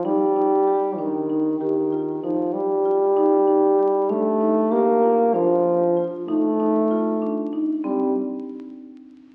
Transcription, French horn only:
\new Staff \with { instrumentName = "French horn" } { \clef bass \time 5/8 \key ees \lydian \tempo 4 = 96 g4. ees4 | ees4 f8 g4~ | g4. a4 | bes4 f4 r8 |
a2 r8 | g8 r2 | }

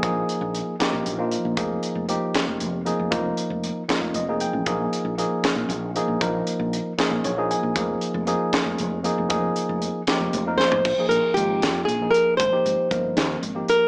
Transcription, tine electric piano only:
\new Staff \with { instrumentName = "Tine electric piano" } { \time 6/8 \key f \minor \tempo 4. = 78 << { r2. | r2. | r2 ees''8 g''8 | r2. |
r2 des''8 aes''8 | r2. | r2. | r2. |
r2. | } \\ { <f bes ees' aes'>4. <f bes ees' g'>8. <f bes ees' f'>8. | <f bes ees' aes'>4 <f bes ees' g'>4. <f bes ees' aes'>8 | <f bes ees' f'>4. <f bes ees' f'>8. <f bes ees' aes'>8. | <f bes ees' aes'>4 <f bes ees' aes'>4. <f bes ees' aes'>8 |
<f bes ees' bes'>4. <f bes ees' aes'>8. <f bes ees' aes'>8. | <f bes ees' aes'>4 <f bes ees' aes'>4. <f bes ees' aes'>8 | <f bes ees' aes'>4. <f bes ees' g'>8. <f bes ees' bes'>8. | r16 <f bes ees' aes'>8. <f bes ees' f'>4~ <f bes ees' f'>16 <f bes ees' aes'>8. |
r16 <f bes ees' g'>8. <f bes ees' bes'>4~ <f bes ees' bes'>16 <f bes ees' g'>8. | } >> }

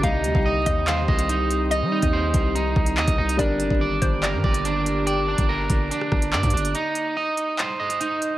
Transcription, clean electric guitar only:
\new Staff \with { instrumentName = "Clean electric guitar" } { \time 4/4 \key c \minor \tempo 4 = 143 ees'4 ees''4 c''8 ees''8 ees'4 | ees''8 ees'8 c''4 ees'4 ees''8 ees'8 | d'4 d''4 bes'8 d''8 d'4 | d''8 d'8 bes'4 d'4 d''8 d'8 |
ees'4 ees''4 c''8 ees''8 ees'4 | }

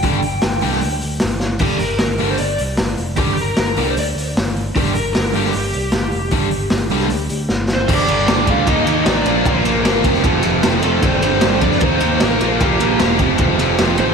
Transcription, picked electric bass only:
\new Staff \with { instrumentName = "Picked electric bass" } { \clef bass \time 4/4 \key g \minor \tempo 4 = 153 g,,4 g,,8 c,8 d,8 d,8 g,,4 | g,,8 g,,8 g,,8 g,,8 g,,8 c,8 g,,8 f,,8 | g,,4 g,,8 c,8 d,8 d,8 g,,4 | g,,8 g,,8 g,,8 g,,8 g,,8 c,8 g,,8 f,,8 |
g,,4 g,,8 c,8 d,8 d,8 g,,4 | g,,8 g,,8 g,,8 d,8 ees,8 ees,8 a,,8 bes,,8 | bes,,8 bes,,8 g,,8 f,,8 f,,8 f,,8 f,,8 f,,8 | g,,8 g,,8 g,,8 f,8 ees,8 ees,8 a,,8 bes,,8 |
bes,,8 bes,,8 e,,8 f,,8 f,,8 f,,8 f,,8 a,,8 | }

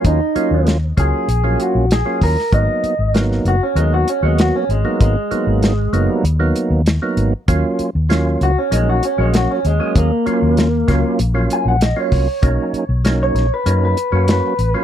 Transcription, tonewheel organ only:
\new Staff \with { instrumentName = "Tonewheel organ" } { \time 4/4 \key ees \minor \tempo 4 = 97 <ges bes des' f'>16 r16 <ges bes des' f'>8. r16 <ges bes des' f'>8 r16 <ges bes des' f'>8. r16 <ges bes des' f'>8 r16 | <ges bes ces' ees'>8. r16 <ges bes ces' ees'>8. r16 <ges bes ces' ees'>8 r16 <ges bes ces' ges'>8. r16 <ges bes ces' ees'>16~ | <ges bes ces' ees'>16 r16 <ges bes ces' ees'>8. r16 <ges bes ces' ees'>8 r16 <ges bes ces' ees'>8. r16 <ges bes ces' ees'>8 r16 | <ges bes des' f'>8. r16 <ges bes des' f'>8. r16 <ges bes des' ees'>8 r16 <ges bes des' ges'>8. r16 <ges bes des' aes'>16~ |
<ges bes des' aes'>16 r16 <ges bes des' f'>8. r16 <ges bes des' f'>8 r16 <ges bes des' f'>8. r16 <ges bes des' f'>8 r16 | <fis ais des' dis'>8. r16 <fis ais des' dis'>8. r16 <fis ais des' dis'>8 r16 <fis ais des' fis'>8. r16 <fis ais des' f'>16 | }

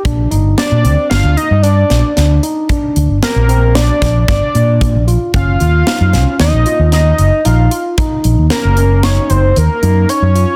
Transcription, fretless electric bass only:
\new Staff \with { instrumentName = "Fretless electric bass" } { \clef bass \time 5/4 \key bes \mixolydian \tempo 4 = 114 bes,,8 g,,8 r16 bes,16 d,16 r16 g,,16 d,16 r16 g,8. bes,,16 r16 d,8 r8 | r8 d,16 g,,16 r16 bes,,4~ bes,,16 bes,,8 g,,16 r16 bes,8. bes,,8 r16 | ges,,8 ees,8 r16 ges,16 c,16 r16 ees,16 bes,,16 r16 ees,8. ges,,16 r16 bes,,8 r8 | r8 bes,,16 ees,16 r16 ges,,4~ ges,,16 ges,,8 ees,16 r16 ges,8 r16 ges,8 r16 | }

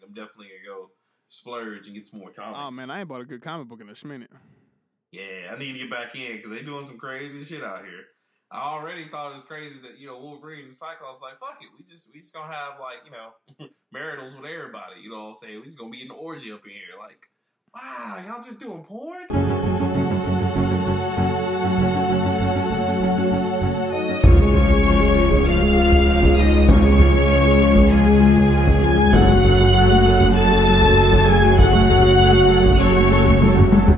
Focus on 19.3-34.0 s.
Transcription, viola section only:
\new Staff \with { instrumentName = "Viola section" } { \time 4/4 \key cis \minor \tempo 4 = 98 << { fis'1~ | fis'2.~ fis'8. r16 | eis'16 gis'16 eis'16 gis'16 eis'16 gis'16 eis'16 gis'16 eis'16 gis'16 eis'16 gis'16 eis'16 gis'16 eis'16 gis'16 | eis'16 gis'16 eis'16 gis'16 eis'16 gis'16 eis'16 gis'16 eis'16 gis'16 eis'16 gis'16 eis'16 gis'16 eis'16 gis'16 |
a'16 fis'16 a'16 fis'16 a'16 fis'16 a'16 fis'16 a'16 fis'16 a'16 fis'16 a'16 fis'16 a'16 fis'16 | a'16 fis'16 a'16 fis'16 a'16 fis'16 a'16 fis'16 a'16 fis'16 a'16 fis'16 a'16 fis'16 a'16 fis'16 | } \\ { cis'16 cis'16 cis'16 cis'16 cis'16 cis'16 cis'16 cis'16 cis'16 cis'16 cis'16 r16 cis'16 r8 cis'16 | cis'16 cis'16 cis'16 cis'16 cis'16 cis'16 cis'16 cis'16 cis'16 cis'16 cis'16 r16 cis'16 r8 cis'16 | eis16 gis16 eis16 gis16 eis16 gis16 eis16 gis16 eis16 gis16 eis16 gis16 eis16 gis16 eis16 gis16 | eis16 gis16 eis16 gis16 eis16 gis16 eis16 gis16 eis16 gis16 eis16 gis16 eis16 gis16 eis16 gis16 |
fis16 a16 fis16 a16 fis16 a16 fis16 a16 fis16 a16 fis16 a16 fis16 a16 fis16 a16 | fis16 a16 fis16 a16 fis16 a16 fis16 a16 fis16 a16 fis16 a16 fis16 a16 fis16 a16 | } >> }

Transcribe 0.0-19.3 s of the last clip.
I'm definitely gonna go splurge and get some more comics. Oh man, I ain't bought a good comic book in a minute. yeah, I need to get back in because they doing some crazy shit out here. I already thought it was crazy that you know Wolverine and Cyclops like fuck it, we just we just gonna have like you know maritals with everybody. You know what I'm saying? We just gonna be in the orgy up in here. Like wow, y'all just doing porn